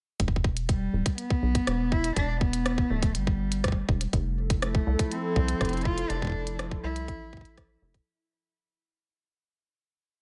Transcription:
0.20 acid bass E1, kick, closed hi-hat
0.28 kick
0.36 kick
0.44 kick
0.57 closed hi-hat
0.69 cello G3, kick, closed hi-hat
0.94 acid bass D1
1.06 kick, closed hi-hat
1.18 cello B3, closed hi-hat
1.30 kick
1.43 acid bass B1
1.55 kick, closed hi-hat
1.67 acid bass E1, cross-stick, closed hi-hat
1.92 cello E4, kick
2.04 closed hi-hat
2.16 acid bass E1, cello D4, kick, closed hi-hat
2.41 cello B3, kick
2.53 closed hi-hat
2.66 cross-stick, closed hi-hat
2.78 kick
2.90 acid bass D1, cello A3
3.03 kick, closed hi-hat
3.15 acid bass G1, cello G3, closed hi-hat
3.27 kick
3.52 closed hi-hat
3.64 kick, cross-stick, closed hi-hat
3.68 kick
3.72 kick
3.89 acid bass E1, kick
4.01 closed hi-hat
4.13 acid bass F1, analog synth pad F3 E4 A4, kick, closed hi-hat
4.50 kick, closed hi-hat
4.62 cello A3, cross-stick, closed hi-hat
4.75 kick
4.87 acid bass C2
4.99 kick, closed hi-hat
5.12 cello C4, closed hi-hat
5.36 acid bass C2, kick
5.48 closed hi-hat
5.61 acid bass F1, kick, cross-stick, closed hi-hat
5.65 closed hi-hat
5.69 closed hi-hat
5.73 closed hi-hat
5.77 closed hi-hat
5.81 closed hi-hat
5.85 cello F4, kick
5.98 closed hi-hat
6.10 acid bass F1, cello D4, closed hi-hat
6.22 kick
6.25 kick
6.27 kick
6.30 kick
6.32 kick
6.47 closed hi-hat
6.59 cross-stick, closed hi-hat
6.71 kick
6.84 acid bass C2, cello E4
6.96 closed hi-hat
7.08 acid bass A1, kick, closed hi-hat
7.33 kick
7.37 kick
7.41 kick
7.45 closed hi-hat
7.57 kick, cross-stick, closed hi-hat
7.82 acid bass F1
7.94 kick, closed hi-hat

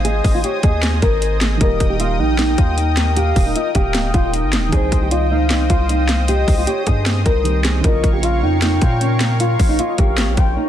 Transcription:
Already playing: 808-style bass G#1, felt piano D#3 G#3 C4 G#4, analog synth pad C5 D#5 G#5 D#6
0.05 nylon-string guitar G#4, soft synth lead D#5, closed hi-hat
0.24 808-style bass G#1, kick, open hi-hat
0.35 nylon-string guitar F4
0.44 nylon-string guitar G4, soft synth lead C#5, closed hi-hat
0.63 808-style bass D#2, nylon-string guitar G#4, soft synth lead D#5, kick, closed hi-hat
0.83 snare, clap, closed hi-hat
1.02 808-style bass G#1, nylon-string guitar A#4, kick, closed hi-hat
1.22 closed hi-hat
1.41 nylon-string guitar G#4, snare, clap, closed hi-hat
1.57 808-style bass D#1, felt piano D#3 G3, analog synth pad A#4 G5 D#6, nylon-string guitar A#4, soft synth lead D#5, kick, closed hi-hat
1.63 felt piano A#3 G4
1.80 808-style bass D#1, kick, closed hi-hat
1.90 nylon-string guitar G4
2.00 nylon-string guitar F4, soft synth lead F5, closed hi-hat
2.19 808-style bass A#1, nylon-string guitar D#4, soft synth lead G5
2.39 nylon-string guitar D#4, snare, clap, closed hi-hat
2.58 808-style bass D#2, nylon-string guitar F4, kick, closed hi-hat
2.78 nylon-string guitar D#4, closed hi-hat
2.97 snare, clap, closed hi-hat
3.17 nylon-string guitar G4, soft synth lead F5, closed hi-hat
3.36 808-style bass D#1, kick, open hi-hat
3.46 nylon-string guitar D#4
3.56 nylon-string guitar F4, soft synth lead D#5, closed hi-hat
3.75 808-style bass D#1, nylon-string guitar G4, soft synth lead F5, kick, closed hi-hat
3.95 808-style bass C#1, snare, clap, closed hi-hat
4.04 808-style bass D#1
4.14 808-style bass D#1, nylon-string guitar F4, soft synth lead G5, kick, closed hi-hat
4.33 nylon-string guitar D#4, closed hi-hat
4.43 808-style bass G1
4.53 snare, clap, closed hi-hat
4.58 808-style bass D#1
4.68 felt piano D#3, nylon-string guitar G#4
4.72 808-style bass C2, felt piano C4, analog synth pad C5 D#6, soft synth lead C5, kick, closed hi-hat
4.77 felt piano D#4
4.92 808-style bass C2, kick, closed hi-hat
5.02 nylon-string guitar G4
5.11 nylon-string guitar F4, soft synth lead D#5, closed hi-hat
5.31 808-style bass C#2, nylon-string guitar D#4, soft synth lead F5
5.50 808-style bass C2, nylon-string guitar D#4, snare, clap, closed hi-hat
5.70 808-style bass C2, nylon-string guitar F4, kick, closed hi-hat
5.89 nylon-string guitar D#4, closed hi-hat
6.09 snare, clap, closed hi-hat
6.28 nylon-string guitar G4, soft synth lead D#5, closed hi-hat
6.48 808-style bass C2, kick, open hi-hat
6.58 nylon-string guitar F4
6.67 nylon-string guitar G4, soft synth lead C#5, closed hi-hat
6.87 808-style bass G2, nylon-string guitar G#4, soft synth lead D#5, kick, closed hi-hat
7.06 snare, clap, closed hi-hat
7.26 808-style bass C2, nylon-string guitar A#4, kick, closed hi-hat
7.43 felt piano D#3 G3 C4, closed hi-hat
7.48 felt piano G4
7.64 nylon-string guitar G#4, snare, clap, closed hi-hat
7.80 felt piano C#3 F3, nylon-string guitar A#4, soft synth lead D#5
7.84 808-style bass A#1, felt piano A#3, analog synth pad A#4 C#5 F5 C#6, kick, closed hi-hat
7.88 felt piano F4
8.04 808-style bass A#1, kick, closed hi-hat
8.13 nylon-string guitar G4
8.23 nylon-string guitar F4, soft synth lead F5, closed hi-hat
8.43 808-style bass F2, nylon-string guitar D#4, soft synth lead G5
8.62 nylon-string guitar D#4, snare, clap, closed hi-hat
8.82 808-style bass A#2, nylon-string guitar F4, kick, closed hi-hat
9.01 nylon-string guitar C#4, closed hi-hat
9.21 snare, clap, closed hi-hat
9.40 nylon-string guitar F4, soft synth lead F5, closed hi-hat
9.59 808-style bass A#1, kick, open hi-hat
9.69 nylon-string guitar D#4
9.79 nylon-string guitar F4, soft synth lead D#5, closed hi-hat
9.98 808-style bass A#1, nylon-string guitar G4, soft synth lead F5, kick, closed hi-hat
10.18 808-style bass G#1, snare, clap, closed hi-hat
10.28 808-style bass A#1
10.37 808-style bass A#1, nylon-string guitar F4, soft synth lead G5, kick, closed hi-hat
10.57 nylon-string guitar D#4

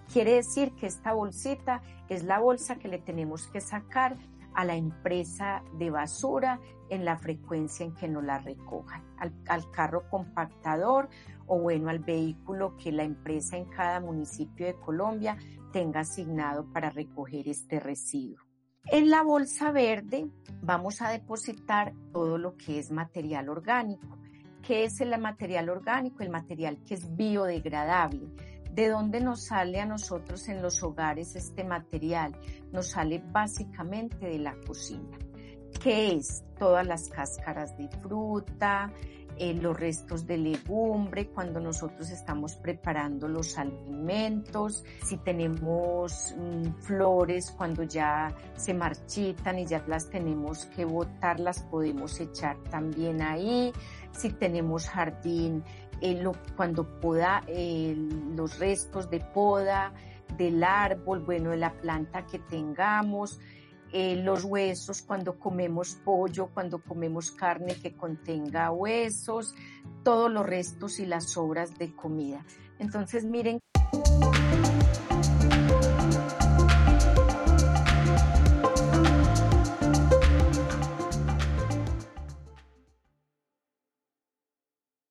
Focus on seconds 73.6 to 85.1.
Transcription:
73.75 synth texture F5, kick, low woodblock, shaker
73.93 nylon-string guitar D4, shaker
74.05 upright bass D2, shaker
74.22 nylon-string guitar C5, low woodblock, shaker
74.34 nylon-string guitar D4, clap, shaker
74.51 upright bass A1, nylon-string guitar E4, shaker
74.63 nylon-string guitar D4, low woodblock, shaker
74.81 kick, shaker
74.94 shaker
75.10 upright bass D2, nylon-string guitar F4, low woodblock, shaker
75.23 shaker
75.40 nylon-string guitar D4, shaker
75.52 upright bass D2, clap, low woodblock, shaker
75.69 nylon-string guitar C5, kick, shaker
75.81 nylon-string guitar D4, shaker
75.99 upright bass D2, nylon-string guitar E4, low woodblock, shaker
76.11 nylon-string guitar D4, shaker
76.29 shaker
76.40 upright bass D2, low woodblock, shaker
76.58 nylon-string guitar F4, shaker
76.70 clap, shaker
76.87 upright bass A1, nylon-string guitar D4, low woodblock, shaker
77.00 shaker
77.16 nylon-string guitar C5, kick, shaker
77.28 nylon-string guitar D4, low woodblock, shaker
77.46 upright bass D2, nylon-string guitar E4, shaker
77.58 nylon-string guitar D4, shaker
77.75 low woodblock, shaker
77.87 upright bass D2, clap, shaker
78.05 nylon-string guitar F4, shaker
78.17 kick, low woodblock, shaker
78.34 upright bass D2, nylon-string guitar D4, shaker
78.46 kick, shaker
78.63 nylon-string guitar C5, darbuka ka, low woodblock, shaker
78.75 upright bass D2, nylon-string guitar D4, shaker
78.93 nylon-string guitar E4, darbuka tek, shaker
79.05 nylon-string guitar D4, clap, low woodblock, shaker
79.22 upright bass A1, shaker
79.36 shaker
79.52 nylon-string guitar F4, kick, low woodblock, shaker
79.65 shaker
79.81 upright bass D2, nylon-string guitar D4, shaker
79.93 low woodblock, shaker
80.11 nylon-string guitar C5, shaker
80.22 upright bass D2, nylon-string guitar D4, clap, shaker
80.39 nylon-string guitar E4, kick, darbuka dum, low woodblock, shaker
80.52 nylon-string guitar D4, darbuka ka, shaker
80.69 upright bass D2, darbuka tek, shaker
80.82 low woodblock, shaker
80.99 nylon-string guitar F4, darbuka ka, shaker
81.11 upright bass D2, shaker
81.28 nylon-string guitar D4, darbuka tek, low woodblock, shaker
81.41 clap, shaker
81.57 upright bass A1, nylon-string guitar C5, shaker
81.70 nylon-string guitar D4, low woodblock, shaker
81.87 nylon-string guitar E4, kick, shaker
81.99 nylon-string guitar D4, darbuka ka, shaker
82.16 upright bass D2, low woodblock, shaker
82.28 darbuka dum, shaker
82.46 nylon-string guitar A4, shaker
82.57 upright bass C2, clap, low woodblock, shaker
82.76 nylon-string guitar C4, shaker
82.87 nylon-string guitar G4, kick, darbuka tek, shaker
83.04 upright bass D2, nylon-string guitar D4, darbuka tek, low woodblock, shaker

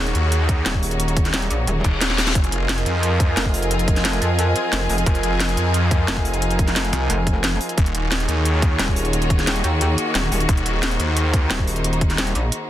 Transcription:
Already playing: detuned saw bass D#1, string section D#3 A#3 D#4 F#4, analog synth pad D#4 G#4 C#5
0.06 closed hi-hat
0.15 detuned saw bass D#2, closed hi-hat
0.32 closed hi-hat
0.49 kick, closed hi-hat
0.66 wobble bass D#1, snare, closed hi-hat
0.74 kick
0.83 open hi-hat
0.91 closed hi-hat
1.00 closed hi-hat
1.08 closed hi-hat
1.17 kick, closed hi-hat
1.25 snare, closed hi-hat
1.34 snare, closed hi-hat
1.42 closed hi-hat
1.51 wobble bass A#1, closed hi-hat
1.67 wobble bass D#1, closed hi-hat, reverse cymbal
1.84 detuned saw bass D#1, kick, closed hi-hat
2.01 snare, closed hi-hat
2.10 snare
2.18 snare, open hi-hat
2.27 snare, closed hi-hat, zap
2.35 detuned saw bass F1, string section F3 C4 F4 G#4, analog synth pad F4 D#5, kick, closed hi-hat
2.41 analog synth pad A#4, closed hi-hat
2.52 closed hi-hat
2.64 analog synth pad G#5
2.69 snare, closed hi-hat
2.78 closed hi-hat
2.86 detuned saw bass F2, closed hi-hat
3.03 closed hi-hat
3.20 kick, closed hi-hat
3.37 wobble bass F1, snare, closed hi-hat
3.45 kick
3.54 open hi-hat
3.62 closed hi-hat
3.71 closed hi-hat
3.79 closed hi-hat
3.88 kick, closed hi-hat
3.96 snare, closed hi-hat
4.05 snare, closed hi-hat
4.13 closed hi-hat
4.22 wobble bass F2, closed hi-hat
4.39 closed hi-hat
4.56 closed hi-hat
4.73 wobble bass F1, snare, closed hi-hat
4.89 wobble bass F1, open hi-hat
4.98 closed hi-hat
5.06 detuned saw bass F1, string section D#4, kick, closed hi-hat
5.15 closed hi-hat
5.23 closed hi-hat
5.40 snare, closed hi-hat
5.49 closed hi-hat
5.57 detuned saw bass F2, closed hi-hat
5.74 closed hi-hat
5.91 kick, closed hi-hat
6.08 wobble bass F1, snare, closed hi-hat
6.17 kick
6.25 open hi-hat
6.34 closed hi-hat
6.42 closed hi-hat
6.51 closed hi-hat
6.59 kick, closed hi-hat
6.67 snare, closed hi-hat
6.76 snare, closed hi-hat
6.84 closed hi-hat
6.93 detuned saw bass C2, closed hi-hat
7.10 wobble bass F1, closed hi-hat
7.27 kick, closed hi-hat
7.44 snare, closed hi-hat
7.61 open hi-hat
7.69 closed hi-hat
7.78 detuned saw bass D#1, string section D#3 A#3 F4 F#4, analog synth pad D#4, kick, closed hi-hat
7.86 closed hi-hat
7.90 analog synth pad G#4
7.95 analog synth pad C#5, closed hi-hat
8.12 snare, closed hi-hat
8.20 closed hi-hat
8.28 detuned saw bass D#2, closed hi-hat
8.45 closed hi-hat
8.62 kick, closed hi-hat
8.79 wobble bass D#1, snare, closed hi-hat
8.88 kick
8.96 open hi-hat
9.05 closed hi-hat
9.13 closed hi-hat
9.22 closed hi-hat
9.30 kick, closed hi-hat
9.39 snare, closed hi-hat
9.47 snare, closed hi-hat
9.56 closed hi-hat
9.64 wobble bass D#2, closed hi-hat
9.81 closed hi-hat
9.98 closed hi-hat
10.15 wobble bass D#1, snare, closed hi-hat
10.32 wobble bass D#1, open hi-hat
10.40 closed hi-hat
10.49 detuned saw bass D#1, string section D#4, kick, closed hi-hat
10.53 analog synth pad C5
10.57 closed hi-hat
10.66 closed hi-hat
10.83 snare, closed hi-hat
10.91 closed hi-hat
11.00 detuned saw bass D#2, closed hi-hat
11.17 closed hi-hat
11.34 kick, closed hi-hat
11.51 wobble bass D#1, snare, closed hi-hat
11.59 kick
11.67 open hi-hat
11.76 closed hi-hat
11.84 closed hi-hat
11.93 closed hi-hat
12.01 kick, closed hi-hat
12.10 snare, closed hi-hat
12.18 snare, closed hi-hat
12.27 closed hi-hat
12.35 wobble bass A#1, closed hi-hat
12.52 closed hi-hat

